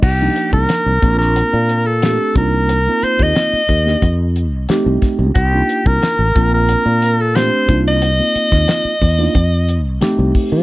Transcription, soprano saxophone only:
X:1
M:4/4
L:1/16
Q:1/4=90
K:Cdor
V:1 name="Soprano saxophone"
G3 B4 B4 A3 B2- | B2 c e6 z6 z | G3 B4 B4 A c3 e- | e8- e3 z4 z |]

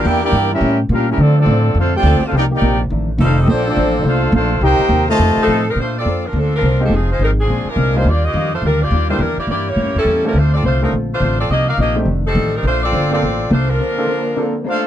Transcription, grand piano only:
X:1
M:4/4
L:1/8
Q:"Swing" 1/4=209
K:Bb
V:1 name="Grand piano"
z8 | z8 | z8 | z8 |
z8 | z6 z [_A,CEFG] | z6 z [G,B,DEF] | z6 z [G,B,D=EG] |
z6 z [A,CDFA] | z3 [A,CDFA] z4 | z3 [A,CDEG] z4 | z3 [B,CDFA] z4 |
z [B,CDFA] z2 [B,CDFA] z3 |]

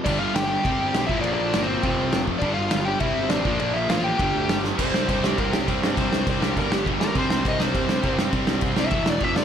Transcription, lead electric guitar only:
X:1
M:4/4
L:1/8
Q:1/4=203
K:C
V:1 name="Lead electric guitar"
[Dd] [Ff] [Gg] [Gg]4 [Ee] | [Dd] [Dd]2 [Cc]4 z | [Dd] [Ff]2 [Gg] [Ee]2 [Dd]2 | [Dd] [Ee] [Ff] [Gg]4 z |
c2 c G _B G z2 | c2 c G _B G z B | c2 _e c4 z | z3 e2 d e d |]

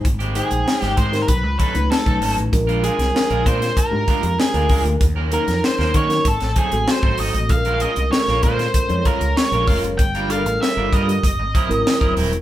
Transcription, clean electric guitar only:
X:1
M:4/4
L:1/16
Q:1/4=97
K:Bbdor
V:1 name="Clean electric guitar"
z [E,A,CG] [E,A,CG] z2 [E,A,CG] [E,A,CG] z3 [^F,^C^D=A] z2 [F,CDA] [F,CDA] z | z [A,=DFB] [A,DFB] z2 [A,DFB] [A,DFB] z3 [A,DFB] z2 [A,DFB] [A,DFB] z | z [B,D_GB] [B,DGB] z2 [B,DGB] [B,DGB] z3 [_G,CE=A] z2 [G,CEA] [G,CEA] z | z [A,DFB] [A,DFB] z2 [A,DFB] [A,DFB] z3 [A,DFB] z2 [A,DFB] [A,DFB] z |
z [G,=DFB] [G,DFB] z2 [G,DFB] [G,DFB] z3 [_G,C_FB] z2 [G,CFB] [G,CFB] z |]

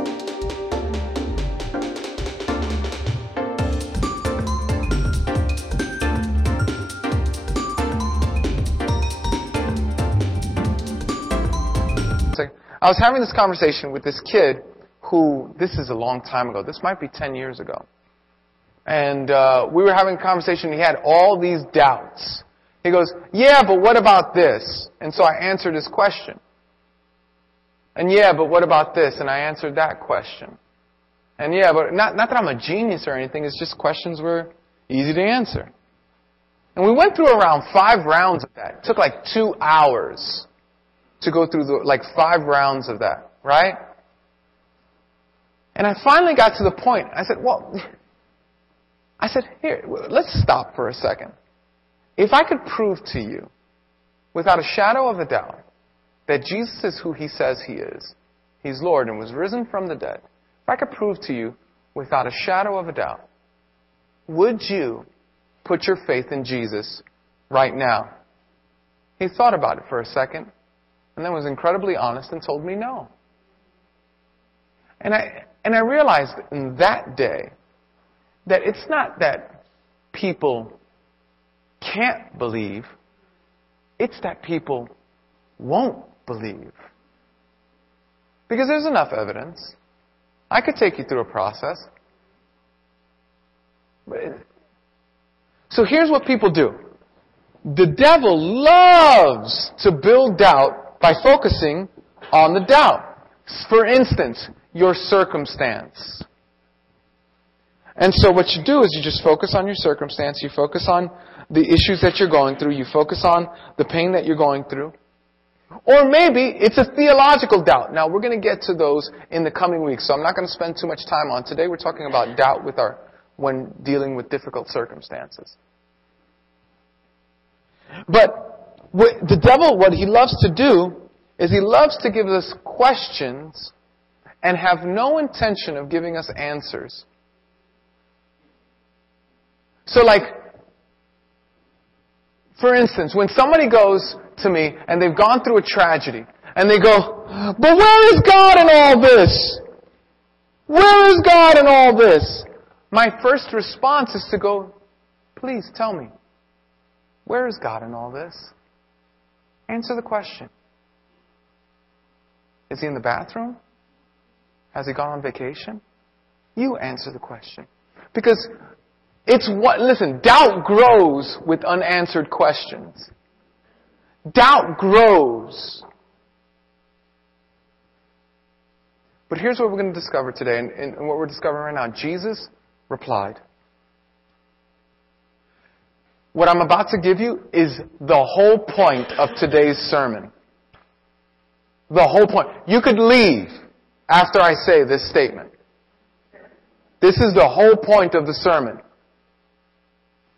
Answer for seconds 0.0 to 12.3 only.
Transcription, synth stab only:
X:1
M:4/4
L:1/16
Q:"Swing 16ths" 1/4=136
K:Gm
V:1 name="Synth stab"
[B,CDFG]6 [B,CDFA] z3 [B,CDFA] z4 [B,CDFG]- | [B,CDFG]6 [B,CDFA] z6 z [B,CDFA]2 | [B,CDFA]6 [B,CDFA] z3 [B,CDFA] z4 [B,CDFG]- | [B,CDFG]6 [B,CDFA] z3 [B,CDFA] z4 [B,CDFG]- |
[B,CDFG]6 [B,CDFA] z3 [B,CDFA] z4 [B,CDFG]- | [B,CDFG]6 [B,CDFA] z3 [B,CDFA] z4 [F,G,A,CD]- | [F,G,A,CD]6 [F,G,A,C=E] z3 [F,G,A,CE] z4 z |]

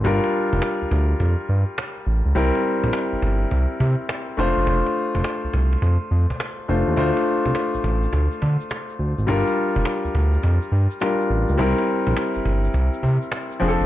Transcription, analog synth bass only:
X:1
M:4/4
L:1/16
Q:"Swing 16ths" 1/4=104
K:Cmix
V:1 name="Analog synth bass" clef=bass
G,,, z2 F,,, z D,, D,,2 F,, z G,, z3 A,,, ^C,, | C,, z2 B,,, z G,,, G,,,2 C,, z C, z3 F,,, ^F,,, | F,,, z2 F,,, z C,, C,,2 F,, z F,, z3 F,,, _E,, | D,, z2 C,, z A,,, A,,,2 D,, z D, z3 D,, ^G,,, |
G,,, z2 F,,, z D,, D,,2 F,, z G,, z3 A,,, ^C,, | C,, z2 B,,, z G,,, G,,,2 C,, z C, z3 F,,, ^F,,, |]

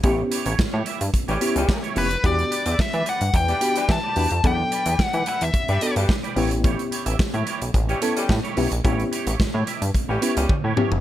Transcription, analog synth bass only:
X:1
M:4/4
L:1/16
Q:1/4=109
K:Amix
V:1 name="Analog synth bass" clef=bass
A,,,2 z A,,, A,, A,, z G,, z A,,, z C,, z2 =F,,,2 | E,,2 z E,, E, E, z G,, E,,2 z2 E, z E,, =F,, | E,,2 z E,, E, E, z E,, z G,, z G,, z2 A,,,2- | A,,,2 z A,,, A,, A,, z B,,, A,,,2 z2 A,, z B,,, ^A,,, |
A,,,2 z A,,, A,, A,, z G,, z A,,, z C,, z A,, z =F,,, |]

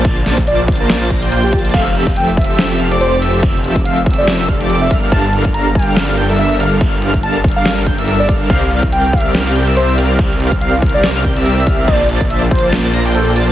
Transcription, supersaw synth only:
X:1
M:4/4
L:1/16
Q:"Swing 16ths" 1/4=142
K:F
V:1 name="Supersaw synth"
z6 z [B,Fcda]2 [B,Fcda] [B,cdb] [B,Fcdg] [B,Fcdg]2 [B,Fcda]2 | [F,CGAe]6- [F,CGAe] [F,CGAe]2 [F,CGAe] [F,CGAf] [F,CGAd] [F,CGAd]2 [F,CGAe]2 | [F,CAe]6- [F,CAe] [F,CGAe]2 [F,CGAe] [GA] [F,CGAd] [F,CGAd]2 [G,DABf]2 | [G,DABf]6- [G,DABf] [G,DABf]2 [G,DABf] [G,DABg] [G,DABe] [G,DABe]2 [G,DABf]2 |
z6 z [G,DABf]2 [G,DABf] [G,DABg] [G,DABe] [G,DABe]2 [G,DABf]2 | [CGBdf]6- [CGBdf] [CGBdf]2 [CGBdf] [CGBdg] [CGBde] [CGBde]2 [CGBdf]2 | [CGBdf]6- [CGBdf] [CGBdf]2 [CGBdf] [CGBdg] [CGBde] [CGBde]2 G2 | [B,Fcda]6- [B,Fcda] [B,Fcda]2 [B,Fcda] [B,Fcdb] [B,Fcdg] [B,Fcdg]2 [B,Fcda]2 |]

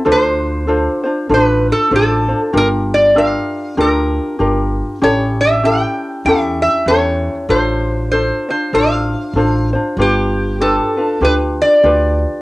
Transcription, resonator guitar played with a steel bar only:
X:1
M:4/4
L:1/16
Q:"Swing" 1/4=97
K:Ddor
V:1 name="Resonator guitar played with a steel bar"
c8 B2 A2 A3 z | _B2 d2 f4 B6 z2 | ^c2 e2 g4 e2 e2 c3 z | c4 c2 c2 f6 z2 |
G4 A4 B2 d4 z2 |]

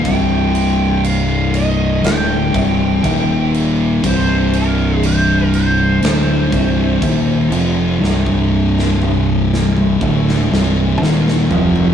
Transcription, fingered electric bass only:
X:1
M:4/4
L:1/8
Q:1/4=60
K:Cm
V:1 name="Fingered electric bass" clef=bass
C,,,4 D,,, C,,, E,,,2 | C,,,4 D,,, C,,, E,,, F,,, | C,,,4 D,,, C,,, E,,, F,,, |]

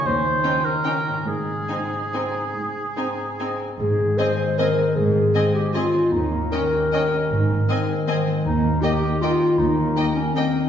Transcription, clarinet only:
X:1
M:3/4
L:1/8
Q:1/4=153
K:Ab
V:1 name="Clarinet"
z6 | z6 | z6 | A2 c2 B2 |
A3 G F2 | E2 B4- | B4- B z | E2 G2 F2 |
E3 D C2 |]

